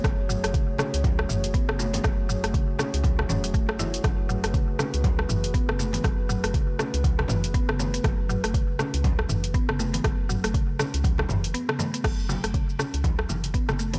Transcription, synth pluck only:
X:1
M:4/4
L:1/16
Q:"Swing 16ths" 1/4=120
K:F#m
V:1 name="Synth pluck" clef=bass
F, z F, A, C, z C z F, z E, z B, C, A, B, | F, z F, A, C, z C z F, z C F, A, z E z | F, z F, A, C, z C z F, z E, z B, C, A, B, | F, z F, A, C, z C z F, z E, z B, C, A, B, |
F, z F, A, C, z C z F, z E, z B, C, A, B, | F, z F, A, C, z C z F, z E, z B, C, A, B, | F, z F, A, C, z C z F, z E, z B, C, A, B, |]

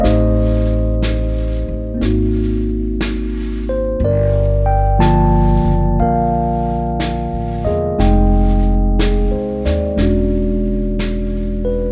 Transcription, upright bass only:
X:1
M:4/4
L:1/8
Q:"Swing" 1/4=60
K:Gm
V:1 name="Upright bass" clef=bass
A,,,3 A,,, _A,,,4 | G,,,3 _G,,, B,,,2- (3B,,, A,,, =E,,, | F,,,2- (3F,,, C,, E,, =E,,,4 |]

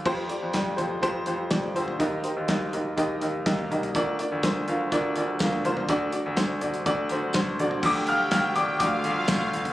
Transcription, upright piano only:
X:1
M:4/4
L:1/8
Q:1/4=124
K:Dphr
V:1 name="Upright piano"
[FGAc] [FGAd] [FGAd] [FGAc] [FGAc] [FGAc] [FGAd] [FGAc] | [EGBe] [EGBc] [EGBe] [EGBe] [EGBe] [EGBe] [EGBe] [EGBe] | [DFBd] [DFBd] [DFBc] [DFBf] [DFBd] [DFBd] [DFBf] [DFBc] | [D^FAd] [DFAd] [DFAc] [DFAd] [DFAd] [DFAc] [DFAc] [DFAd] |
[dd'] [ff'] [ff'] [dd'] [dd']3 z |]
V:2 name="Upright piano" clef=bass
z8 | E,3 z4 z | D,3 z4 z | D,3 z4 z |
[D,F,A,] z3 [D,F,A,] z3 |]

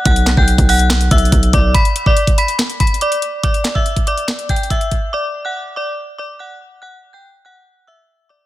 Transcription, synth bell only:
X:1
M:4/4
L:1/16
Q:1/4=142
K:G
V:1 name="Synth bell"
[ff']3 [gg'] z2 [ff']4 [ee']4 [dd']2 | [bb']3 [dd'] z2 [bb']2 z2 [bb']2 [dd']4 | [dd']3 [ee'] z2 [dd']4 [gg']2 [ee']4 | [dd']3 [ff'] z2 [dd']2 z2 [dd']2 [ff']4 |
[ff']3 [gg'] z2 [ff']4 [ee']4 [dd']2 |]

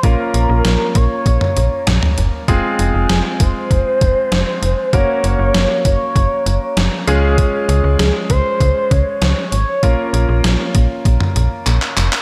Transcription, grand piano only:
X:1
M:4/4
L:1/8
Q:1/4=98
K:Bbm
V:1 name="Grand piano"
[B,DFB]8 | [A,CFA]8 | [B,DGB]6- [B,DGB] [A,DFA]- | [A,DFA]6- [A,DFA] z |
[B,DFB]8 |]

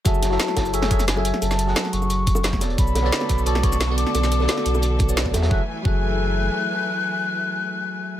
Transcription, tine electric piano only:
X:1
M:4/4
L:1/16
Q:1/4=176
K:F#m
V:1 name="Tine electric piano"
[F,FGAe]3 [F,EFAe]4- [F,EFAe] [F,FGAe]2 [F,FGAe] z2 [F,FGAe]3- | [F,FGAe]3 [F,FGAf]8- [F,FGAf]3 [B,FAcd]2- | [B,FAcd]3 [B,FAcd]4- [B,FAcd] [B,FAcd]2 [B,FAcd] z2 [B,FABd]3- | [B,FABd]3 [B,FABd]8 [B,FAcd]3 [F,FGAe]2 |
[F,FGAe] z3 [F,FGAe]12- | [F,FGAe]16 |]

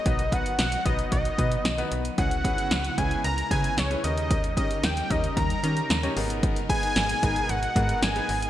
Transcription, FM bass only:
X:1
M:4/4
L:1/8
Q:1/4=113
K:C#dor
V:1 name="FM bass" clef=bass
B,,,2 B,,, B,,, B,,, B,, B,,, B,,, | C,,2 C,, C,, C,, C, C,, D,,- | D,,2 D,, D,, D,, D, D,, G,,,- | G,,,2 G,,, G,,, G,,, G,, G,,, G,,, |]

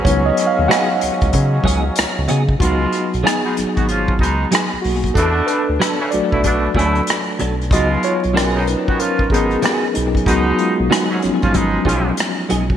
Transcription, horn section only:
X:1
M:4/4
L:1/16
Q:"Swing 16ths" 1/4=94
K:Dbmix
V:1 name="Horn section"
[A,,G,D]12- [A,,G,D]2 z2 | [C,A,F]3 z2 [C,A,E] z [E,CG] [F,DF]2 [C,A,E]2 z4 | [=B,,=A,=D]3 z2 [_D,A,_D] z [B,,A,=E] [B,,A,=D]2 [B,,A,E]2 z4 | [C,A,F]3 z2 [C,A,E] z [E,CG] [F,DF]2 [C,A,E]2 z4 |
[C,A,E]3 z2 [A,,G,D] z [F,DF] [C,A,E]2 [F,DF]2 z4 |]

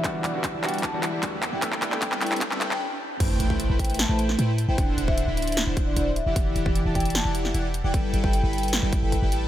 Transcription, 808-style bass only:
X:1
M:4/4
L:1/16
Q:1/4=152
K:G
V:1 name="808-style bass" clef=bass
E,,,2 E,,,3 E,,,4 E,,,3 E,,3 E,, | G,,,2 G,,,3 G,,,4 G,,,2 G,,, z4 | A,,,2 A,,,3 A,,,4 A,,,3 A,,3 A,,, | z2 D,,,3 D,,,4 D,,,3 D,,,3 E,,, |
E,,,2 E,,,3 E,,,4 E,,,3 E,,,3 E,,, | G,,,2 G,,,3 G,,,4 G,,,2 G,,,2 G,,, A,,,2 |]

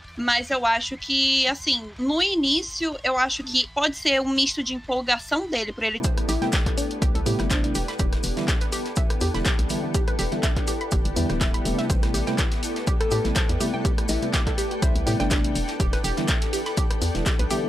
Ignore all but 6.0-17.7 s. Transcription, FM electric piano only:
X:1
M:4/4
L:1/16
Q:"Swing 16ths" 1/4=123
K:Am
V:1 name="FM electric piano" clef=bass
z3 [C,G,A,B,E] z6 [C,G,A,B,E] [C,G,A,B,E]3 z2 | z3 [D,E,G,B,E] z6 z [D,E,G,B,E] z2 [D,E,G,B,E] [D,E,G,B,E] | z3 [D,E,G,B,E] z6 [D,E,G,B,E] [D,E,G,B,E]3 [C,G,A,B,E]2- | [C,G,A,B,E]3 [C,G,A,B,E] z6 z [C,G,A,B,E] z2 [C,G,A,B,E] [C,G,A,B,E] |
z3 [C,G,A,B,E] z6 [C,G,A,B,E] [C,G,A,B,E]3 z2 | z3 [D,E,G,B,E] z6 z [D,E,G,B,E] z2 [D,E,G,B,E] [D,E,G,B,E] |]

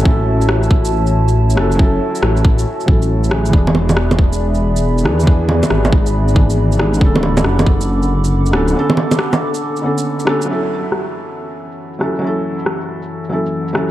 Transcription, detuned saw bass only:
X:1
M:4/4
L:1/8
Q:"Swing 16ths" 1/4=138
K:F#m
V:1 name="Detuned saw bass" clef=bass
A,,,2 A,,,4- A,,, F,,,- | F,,, z A,,,2 z A,,,3 | E,,,6- E,,, E,,- | E,, z G,,,6 |
D,,,2 F,,,4- F,,, D,,, | z8 | z8 | z8 |]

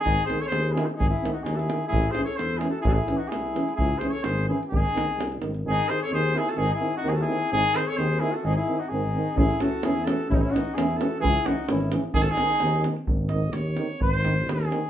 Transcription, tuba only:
X:1
M:2/4
L:1/8
Q:"Swing 16ths" 1/4=129
K:none
V:1 name="Tuba" clef=bass
^G,,, z ^D,,2 | ^G,,, z ^D,,2 | A,,, z E,,2 | A,,, z ^B,,,2 |
^C,, z ^G,,,2 | ^G,,, z ^B,,, G,,, | ^G,,, z ^D,,2 | ^G,,, z ^D,,2 |
^G,,, z ^D,,2 | ^G,,, z G,,,2 | A,,, z E,,2 | A,,, z E,,2 |
^C,, z ^G,,,2 | ^G,,, z ^D,,2 | ^G,,,2 ^D,,2 | ^G,,,2 ^D,,2 |]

